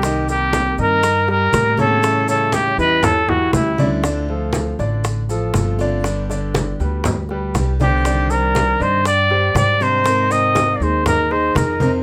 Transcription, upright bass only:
\new Staff \with { instrumentName = "Upright bass" } { \clef bass \time 4/4 \key c \minor \tempo 4 = 120 c,4. g,4. a,4~ | a,4. e,4. d,4~ | d,4. a,,4. g,,4~ | g,,4. d,4. c,4~ |
c,4. g,4. aes,4~ | aes,4. ees,4. f,4 | }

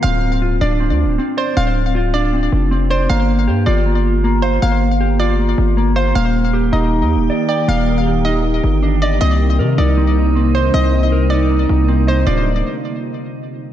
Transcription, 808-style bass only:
\new Staff \with { instrumentName = "808-style bass" } { \clef bass \time 4/4 \key d \phrygian \tempo 4 = 157 d,,4. d,,8. d,16. d,,16. r4 | d,,2~ d,,8 f,,4. | g,,4 g,8 g,,2~ g,,8 | g,,2~ g,,8 g,,4. |
ees,,4. ees,,8. ees,16. ees,,16. r4 | ees,,2~ ees,,8 g,,4. | c,4 c8 c,2~ c,8 | c,2~ c,8 c,4. |
d,,4 r2. | }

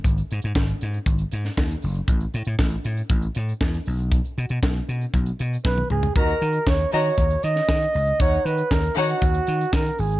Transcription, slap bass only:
\new Staff \with { instrumentName = "Slap bass" } { \clef bass \time 4/4 \key dis \phrygian \tempo 4 = 118 gis,,8 gis,16 gis,16 gis,,8 gis,8 gis,,8 gis,8 dis,8 fis,,8 | a,,8 a,16 a,16 a,,8 a,8 a,,8 a,8 e,8 b,,8~ | b,,8 b,16 b,16 b,,8 b,8 b,,8 b,8 b,,8 cis,8 | dis,8 dis8 dis,8 dis8 dis,8 dis8 dis8 cis,8 |
dis,8 dis8 dis,8 dis8 dis,8 dis8 dis8 gis,,8 | }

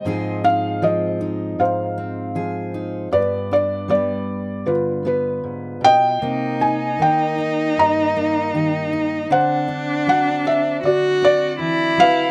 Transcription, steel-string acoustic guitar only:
\new Staff \with { instrumentName = "Steel-string acoustic guitar" } { \time 4/4 \key c \minor \tempo 4 = 78 << { <f c' ees' aes'>8 ees'8 c'8 ees'4 c'8 aes'8 ees'8 | b8 d'8 b4. b4. | bes8 ees'8 bes8 ees'4 bes8 g'8 ees'8 | c'8 d'8 c'8 d'4 c'4. | } \\ { aes,4 f4 aes,4 f4 | g,4 g4 d4 aes,8 b,8 | c4 ees4 g,4 ees4 | d4 fis4 d4 e8 fis8 | } >> }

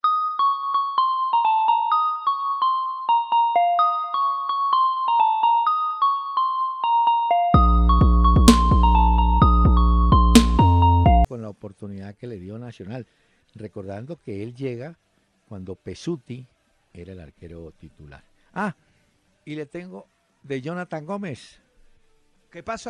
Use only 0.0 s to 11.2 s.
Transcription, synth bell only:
\new Staff \with { instrumentName = "Synth bell" } { \time 4/4 \key bes \minor \tempo 4 = 128 ees'''8. des'''8. des'''8 c'''8. bes''16 a''8 bes''8 | ees'''8. des'''8. c'''4 bes''8 bes''8 f''8 | ees'''8. des'''8. des'''8 c'''8. bes''16 a''8 bes''8 | ees'''8. des'''8. c'''4 bes''8 bes''8 f''8 |
ees'''8. des'''8. des'''8 c'''8. bes''16 a''8 bes''8 | ees'''8. des'''8. c'''4 bes''8 bes''8 f''8 | }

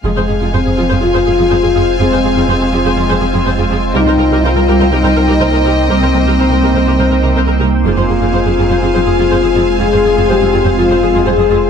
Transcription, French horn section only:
\new Staff \with { instrumentName = "French horn section" } { \time 4/4 \key f \minor \tempo 4 = 123 aes4 c'4 f'2 | c'4 c'2~ c'8 r8 | ees'4 f'4 ees'2 | c'2.~ c'8 r8 |
f'2 f'2 | aes'4 g'4 f'4 aes'4 | }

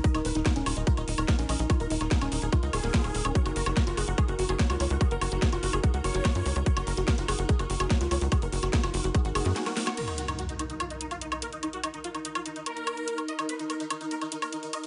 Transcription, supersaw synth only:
\new Staff \with { instrumentName = "Supersaw synth" } { \time 4/4 \key ees \minor \tempo 4 = 145 ees''16 ees'16 ces''16 ees'16 bes'16 ees'16 ees'16 ees'16 bes'16 ees'16 ees'16 bes'16 ees'16 ees'16 ees''16 ees'16 | ees'16 bes'16 ees'16 ees'16 aes'16 ees'16 ees'16 aes'16 ees'16 ees'16 aes'4~ aes'16 r16 | des''16 ges'16 bes'16 ges'16 bes'16 ges'16 ges'16 ges'16 aes'16 ges'16 ges'16 aes'16 ges'16 ges'16 des''16 ges'16 | ges'16 bes'16 ges'16 ges'16 aes'16 ges'16 ges'16 aes'16 ges'16 ges'16 des''4~ des''16 r16 |
des''16 ges'16 bes'16 ges'16 bes'16 ges'16 ges'16 ges'16 aes'16 ges'16 ges'16 aes'16 ges'16 ges'16 des''16 ges'16 | ges'16 bes'16 ges'16 ges'16 aes'16 ges'16 ges'16 ges'16 ges'16 ges'16 ges'4~ ges'16 r16 | bes'16 ees'16 ges'16 ees'16 ges'16 ees'16 ees'16 ees'16 f'16 ees'16 ees'16 f'16 ees'16 ees'16 bes'16 ees'16 | ees'16 ges'16 ees'16 ees'16 f'16 ees'16 ees'16 f'16 ees'16 ees'16 bes'4~ bes'16 r16 |
ees''16 ees'16 ces''16 ees'16 bes'16 ees'16 ees'16 ees'16 bes'16 ees'16 ees'16 bes'16 ees'16 ees'16 ees''16 ees'16 | }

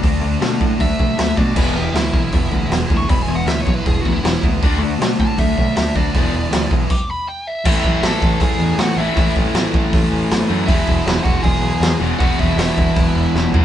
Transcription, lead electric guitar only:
\new Staff \with { instrumentName = "Lead electric guitar" } { \time 4/4 \key e \mixolydian \tempo 4 = 158 r2 e''4. d''8 | b'8 g'8 e'2 \tuplet 3/2 { r4 cis'''8 } | \tuplet 3/2 { b''8 gis''8 fis''8 e''8 cis''8 b'8 gis'8 fis'8 e'8 } e'8 r8 | r4. a''8 e''4 e''8 d''8~ |
d''4. r8 d'''8 b''8 g''8 e''8 | \key a \lydian <e' e''>4 <a' a''>4 <gis' gis''>4 <fis' fis''>8 <e' e''>8~ | <e' e''>8 r2. r8 | <e' e''>4. <fis' fis''>8 <gis' gis''>4. r8 |
<fis' fis''>8 <e' e''>8 <e' e''>2~ <e' e''>8 r8 | }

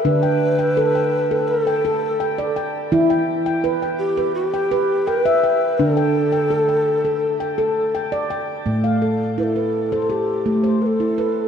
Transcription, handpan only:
<<
  \new Staff \with { instrumentName = "Handpan" } { \time 4/4 \key a \minor \tempo 4 = 84 << { r16 g''8 g''8 g''8. r16 g''8. g''8 g''8~ | g''16 g''8 g''8 g''8. r16 g''8. g''8 g''8~ | g''16 g''8 g''8 g''8. r16 g''8. g''8 g''8~ | g''16 f''16 a'8. b'8 c''16 a'8. c''8. b'8 | } \\ { d'8 r8 a'8 r16 a'8 r16 a'8 r16 d''8 r16 | e'8 r8 b'8 r16 b'8 r16 b'8 r16 e''8 r16 | d'8 r8 a'8 r16 a'8 r16 a'8 r16 d''8 r16 | a8 r8 e'8 r16 a'8 r16 a8 r16 e'8 r16 | } >> }
  \new Staff \with { instrumentName = "Handpan" } { \clef bass \time 4/4 \key a \minor d1 | e1 | d1 | a,1 | }
>>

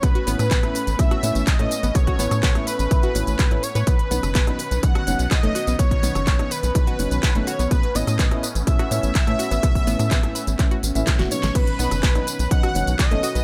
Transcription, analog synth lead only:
\new Staff \with { instrumentName = "Analog synth lead" } { \time 4/4 \key a \lydian \tempo 4 = 125 b'2 e''4 dis''4 | cis''4. b'2 cis''8 | b'2 fis''4 dis''4 | cis''4. b'2 cis''8 |
b'8 dis''4 r8 e''2~ | e''2. r8 cis''8 | b'2 fis''4 dis''4 | }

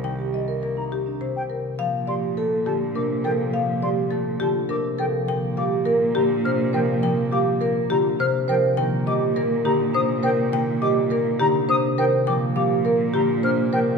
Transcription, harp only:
\new Staff \with { instrumentName = "Harp" } { \clef bass \time 3/4 \key c \minor \tempo 4 = 103 <c ees g bes c'>8 g8 bes4 c4 | \key bes \major f8 g8 a8 d8 c8 f8 | f8 g8 a8 d8 c8 f8 | f8 g8 bes8 d8 c8 f8 |
f8 g8 bes8 d8 c8 f8 | ees8 g8 bes8 d8 c8 ees8 | ees8 g8 bes8 d8 c8 ees8 | f8 g8 bes8 d8 c8 f8 | }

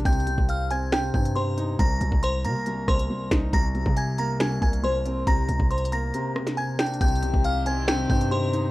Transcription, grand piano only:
\new Staff \with { instrumentName = "Grand piano" } { \clef bass \time 4/4 \key c \minor \tempo 4 = 138 c8 c4 c'8 c8 c8 c8 ees'8 | c,8 c,4 bes8 c,8 c,8 c,8 ees'8 | c,8 c,4 bes8 c,8 c,8 c,8 c'8 | c8 c4 bes8 c8 c8 c8 d'8 |
c8 c4 c'8 c8 c8 c8 ees'8 | }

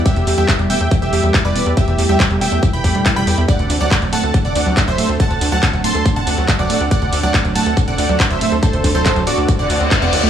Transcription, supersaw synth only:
\new Staff \with { instrumentName = "Supersaw synth" } { \time 4/4 \key d \mixolydian \tempo 4 = 140 <g' e''>8 r16 <g' e''>8 r16 <e'' g''>8 r16 <g' e''>8. r16 <b' d''>8 r16 | <g' e''>8 r16 <g' e''>8 r16 <e'' g''>8 r16 <g'' b''>8. r16 <g'' b''>8 r16 | <d'' fis''>8 r16 <d'' fis''>8 r16 <fis'' a''>8 r16 <d'' fis''>8. r16 <c'' e''>8 r16 | <fis'' a''>8 r16 <fis'' a''>8 r16 <a'' c'''>8 r16 <fis'' a''>8. r16 <d'' fis''>8 r16 |
<d'' fis''>8 r16 <d'' fis''>8 r16 <fis'' a''>8 r16 <d'' fis''>8. r16 <c'' e''>8 r16 | <a' c''>8 r16 <a' c''>8 r16 <fis' d''>8 r16 <d'' fis''>8. r16 <d'' fis''>8 r16 | }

